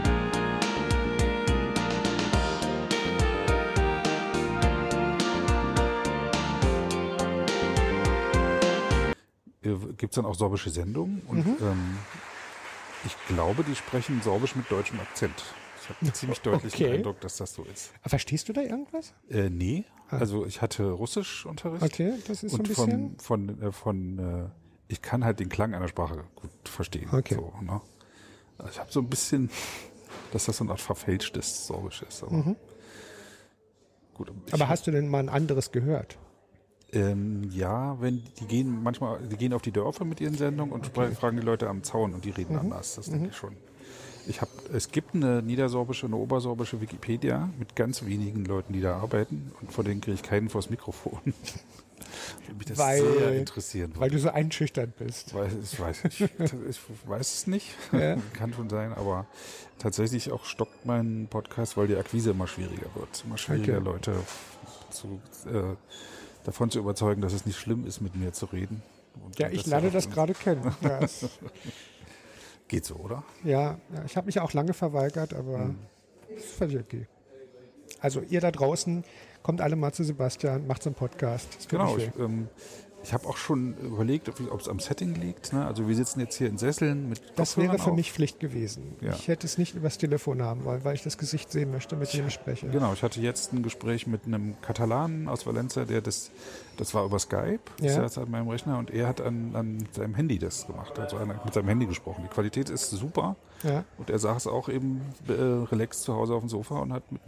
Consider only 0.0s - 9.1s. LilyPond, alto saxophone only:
\new Staff \with { instrumentName = "Alto saxophone" } { \time 4/4 \key c \minor \tempo 4 = 105 aes'4 bes'4 bes'4. r8 | \key f \mixolydian r4 bes'8 a'8 bes'8 g'8 g'8 f'8~ | f'2~ f'8 r4. | r4 bes'8 a'16 bes'8. c''4 bes'8 | }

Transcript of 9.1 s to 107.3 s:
äh, äh gibt es dann auch sorbische Sendungen und mhm. ähm, ich glaube, die sprechen Sorbisch mit deutschem Akzent. Ich habe ziemlich deutlich okay. den Eindruck, dass das so ist. Verstehst du da irgendwas? Äh, nee, ah. also ich hatte Russischunterricht. Okay, das ist und so ein bisschen. Von, von, äh, von äh, ich kann halt den Klang einer Sprache gut verstehen. Okay. So, ne? also ich habe so ein bisschen, dass das so eine Art verfälschtes Sorbisch ist. Aber, mhm. gut, aber hast du denn mal ein anderes gehört? Ähm, ja, wenn die gehen manchmal, die gehen auf die Dörfer mit ihren Sendungen und okay. fragen die Leute am Zaun und die reden mhm. anders. Das mhm. denke ich schon. Ich habe, es gibt eine niedersorbische, eine obersorbische Wikipedia mit ganz wenigen Leuten, die da arbeiten und von denen kriege ich keinen vors Mikrofon. mich das weil, sehr interessieren würde. Weil du so einschüchternd bist. Weiß, ich weiß nicht. ich weiß es nicht. Ja. Kann schon sein, aber tatsächlich auch stockt mein Podcast, weil die Akquise immer schwieriger wird. Immer schwieriger, okay. Leute zu, äh, davon zu überzeugen, dass es nicht schlimm ist, mit mir zu reden. Und ja, ich lerne das gerade kennen. Ja, Geht so, oder? Ja, ich habe mich auch lange verweigert, aber hm. ist völlig okay. Also ihr da draußen kommt alle mal zu Sebastian, macht so einen Podcast. Genau, ich, ähm, ich habe auch schon überlegt, ob es am Setting liegt. Ne? Also wir sitzen jetzt hier in Sesseln mit Das wäre für auf. mich Pflicht gewesen. Ja. Ich hätte es nicht übers Telefon haben wollen, weil ich das Gesicht sehen möchte, mit dem ich spreche. Genau, ich hatte jetzt ein Gespräch mit einem Katalanen aus Valencia, der das, das war über Skype, ja. das an meinem Rechner und er hat an, an seinem Handy das gemacht, also mit seinem Handy gesprochen. Die Qualität ist super ja. und er saß auch eben äh, relaxed zu Hause auf dem Sofa und hat mit